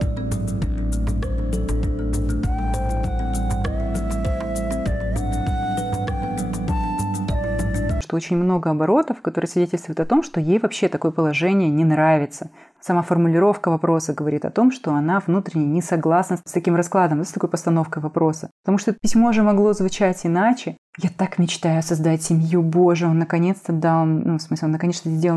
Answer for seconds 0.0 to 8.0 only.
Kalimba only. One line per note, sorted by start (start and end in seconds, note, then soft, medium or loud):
0.02 0.16 F#3 medium
0.17 0.30 C4 medium
0.32 0.46 F#3 medium
0.48 0.61 F#3 medium
0.62 0.76 D4 medium
0.78 0.91 D4 medium
0.93 1.07 A3 medium
1.08 1.16 F#3 medium
1.23 1.37 C5 medium
1.38 1.51 D4 medium
1.53 1.68 A4 medium
1.69 1.82 D4 medium
1.83 1.97 D4 medium
1.99 2.13 A3 medium
2.13 2.22 D4 medium
2.29 2.42 A3 medium
2.43 2.58 A3 medium
2.59 2.67 G3 medium
2.74 2.88 C5 medium
2.89 3.03 E4 medium
3.03 3.19 G3 medium
3.19 3.33 C4 medium
3.34 3.49 G3 medium
3.50 3.64 G3 medium
3.64 3.79 E4 medium
3.80 3.93 E4 medium
3.94 4.09 A3 medium
4.10 4.19 G3 medium
4.25 4.39 C5 loud
4.41 4.54 E4 medium
4.55 4.70 G3 medium
4.71 4.84 C4 medium
4.86 5.00 F#3 loud
5.01 5.15 F#3 medium
5.16 5.30 D4 loud
5.32 5.45 D4 medium
5.47 5.61 G3 medium
5.62 5.71 F#3 medium
5.77 5.91 B4 loud
5.93 6.06 D4 medium
6.07 6.22 F#3 medium
6.23 6.36 B3 medium
6.38 6.52 F#3 loud
6.54 6.67 F#3 medium
6.68 6.82 D4 medium
6.84 6.97 D4 medium
6.98 7.12 G3 medium
7.14 7.22 F#3 medium
7.28 7.43 D5 loud
7.44 7.57 E4 medium
7.59 7.74 G#3 medium
7.74 7.88 D4 loud
7.89 8.01 G#3 loud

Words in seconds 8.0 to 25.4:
что очень много оборотов, которые свидетельствуют о том, что ей вообще такое положение не нравится. Сама формулировка вопроса говорит о том, что она внутренне не согласна с таким раскладом, с такой постановкой вопроса. Потому что письмо же могло звучать иначе. Я так мечтаю создать семью, боже, он наконец-то дал, ну, в смысле, он наконец-то сделал